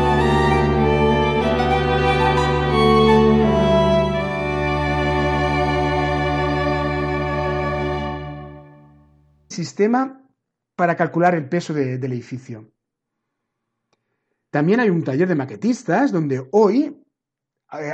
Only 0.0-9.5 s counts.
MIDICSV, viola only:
0, 0, Header, 1, 2, 480
1, 0, Start_track
1, 0, Key_signature, 2, "major"
1, 0, Tempo, 620476
1, 148, Time_signature, 2, 2, 24, 8
1, 1588, Tempo, 691244
1, 2548, Tempo, 760456
1, 6377, End_track
2, 0, Start_track
2, 0, Title_t, "Viola"
2, 0, Program_c, 0, 41
2, 0, Note_on_c, 0, 59, 34
2, 149, Note_off_c, 0, 59, 0
2, 152, Note_on_c, 0, 58, 38
2, 615, Note_on_c, 0, 57, 39
2, 627, Note_off_c, 0, 58, 0
2, 854, Note_on_c, 0, 58, 39
2, 866, Note_off_c, 0, 57, 0
2, 1090, Note_on_c, 0, 59, 43
2, 1101, Note_off_c, 0, 58, 0
2, 2054, Note_off_c, 0, 59, 0
2, 2062, Note_on_c, 0, 57, 48
2, 2558, Note_on_c, 0, 55, 39
2, 2568, Note_off_c, 0, 57, 0
2, 2888, Note_off_c, 0, 55, 0
2, 3040, Note_on_c, 0, 62, 34
2, 5437, Note_off_c, 0, 62, 0
2, 6377, End_track
0, 0, End_of_file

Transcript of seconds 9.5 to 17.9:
sistema para calcular el peso del edificio. También hay un taller de maquetistas donde hoy eh,